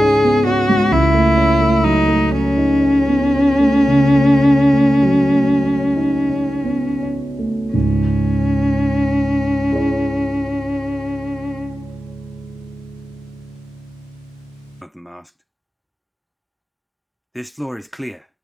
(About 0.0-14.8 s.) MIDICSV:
0, 0, Header, 1, 3, 480
1, 0, Start_track
1, 0, Key_signature, 4, "minor"
1, 0, Tempo, 916031
1, 474, Time_signature, 12, 3, 24, 8
1, 960, Tempo, 972447
1, 1440, Tempo, 1060071
1, 1920, Tempo, 1153846
1, 2400, Tempo, 1271186
1, 2880, Tempo, 1445783
1, 3360, Tempo, 1321586
1, 4320, Tempo, 1392111
1, 4800, Tempo, 1339286
1, 5280, Tempo, 1295896
1, 5911, End_track
2, 0, Start_track
2, 0, Title_t, "Cello"
2, 0, Program_c, 0, 42
2, 0, Note_on_c, 0, 68, 53
2, 226, Note_off_c, 0, 68, 0
2, 244, Note_on_c, 0, 66, 53
2, 483, Note_on_c, 0, 64, 51
2, 491, Note_off_c, 0, 66, 0
2, 964, Note_on_c, 0, 63, 46
2, 972, Note_off_c, 0, 64, 0
2, 1198, Note_on_c, 0, 61, 53
2, 1206, Note_off_c, 0, 63, 0
2, 3124, Note_off_c, 0, 61, 0
2, 3358, Note_on_c, 0, 61, 29
2, 4718, Note_off_c, 0, 61, 0
2, 5911, End_track
3, 0, Start_track
3, 0, Title_t, "Grand piano"
3, 0, Program_c, 1, 0
3, 0, Control_c, 1, 64, 127
3, 0, Note_on_c, 1, 44, 29
3, 0, Note_on_c, 1, 52, 27
3, 0, Note_on_c, 1, 56, 27
3, 0, Note_on_c, 1, 61, 27
3, 0, Note_on_c, 1, 63, 21
3, 8, Note_off_c, 1, 61, 0
3, 8, Note_on_c, 1, 61, 29
3, 125, Note_on_c, 1, 59, 24
3, 192, Note_off_c, 1, 61, 0
3, 239, Note_off_c, 1, 59, 0
3, 244, Note_on_c, 1, 61, 30
3, 363, Note_off_c, 1, 56, 0
3, 363, Note_on_c, 1, 56, 27
3, 430, Note_off_c, 1, 61, 0
3, 477, Note_on_c, 1, 37, 30
3, 478, Note_off_c, 1, 56, 0
3, 484, Control_c, 1, 64, 0
3, 485, Note_off_c, 1, 52, 0
3, 485, Note_off_c, 1, 63, 0
3, 487, Note_off_c, 1, 44, 0
3, 571, Control_c, 1, 64, 127
3, 597, Note_on_c, 1, 57, 28
3, 719, Note_on_c, 1, 61, 31
3, 789, Note_off_c, 1, 57, 0
3, 844, Note_on_c, 1, 57, 28
3, 912, Note_off_c, 1, 61, 0
3, 965, Note_on_c, 1, 54, 24
3, 1033, Note_off_c, 1, 57, 0
3, 1081, Note_on_c, 1, 57, 29
3, 1151, Note_off_c, 1, 54, 0
3, 1199, Note_on_c, 1, 61, 27
3, 1270, Note_off_c, 1, 57, 0
3, 1324, Note_on_c, 1, 63, 23
3, 1392, Note_off_c, 1, 61, 0
3, 1442, Note_on_c, 1, 61, 26
3, 1444, Note_off_c, 1, 63, 0
3, 1564, Note_on_c, 1, 59, 20
3, 1628, Note_off_c, 1, 61, 0
3, 1679, Note_off_c, 1, 59, 0
3, 1682, Note_on_c, 1, 61, 29
3, 1800, Note_on_c, 1, 57, 24
3, 1874, Note_off_c, 1, 61, 0
3, 1904, Note_off_c, 1, 37, 0
3, 1924, Note_on_c, 1, 49, 23
3, 1992, Note_off_c, 1, 57, 0
3, 2036, Note_on_c, 1, 57, 24
3, 2109, Note_off_c, 1, 49, 0
3, 2162, Note_on_c, 1, 61, 26
3, 2228, Note_off_c, 1, 57, 0
3, 2280, Note_on_c, 1, 57, 21
3, 2353, Note_off_c, 1, 61, 0
3, 2402, Note_on_c, 1, 54, 24
3, 2470, Note_off_c, 1, 57, 0
3, 2517, Note_on_c, 1, 57, 21
3, 2585, Note_off_c, 1, 54, 0
3, 2633, Note_on_c, 1, 61, 23
3, 2705, Note_off_c, 1, 57, 0
3, 2756, Note_on_c, 1, 63, 19
3, 2829, Note_off_c, 1, 61, 0
3, 2882, Note_off_c, 1, 63, 0
3, 2882, Note_on_c, 1, 61, 21
3, 2996, Note_on_c, 1, 59, 16
3, 3073, Note_off_c, 1, 61, 0
3, 3122, Note_off_c, 1, 59, 0
3, 3124, Note_on_c, 1, 61, 20
3, 3244, Note_on_c, 1, 57, 18
3, 3316, Note_off_c, 1, 61, 0
3, 3359, Note_off_c, 1, 57, 0
3, 3360, Note_on_c, 1, 37, 18
3, 3360, Note_on_c, 1, 44, 18
3, 3369, Control_c, 1, 64, 0
3, 3457, Control_c, 1, 64, 127
3, 4078, Note_on_c, 1, 64, 17
3, 4084, Note_on_c, 1, 68, 18
3, 4094, Note_on_c, 1, 73, 18
3, 4720, Note_off_c, 1, 37, 0
3, 4720, Note_off_c, 1, 44, 0
3, 5430, Note_off_c, 1, 64, 0
3, 5436, Note_off_c, 1, 68, 0
3, 5446, Note_off_c, 1, 73, 0
3, 5911, End_track
0, 0, End_of_file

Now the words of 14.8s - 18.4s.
of them asked. This floor is clear.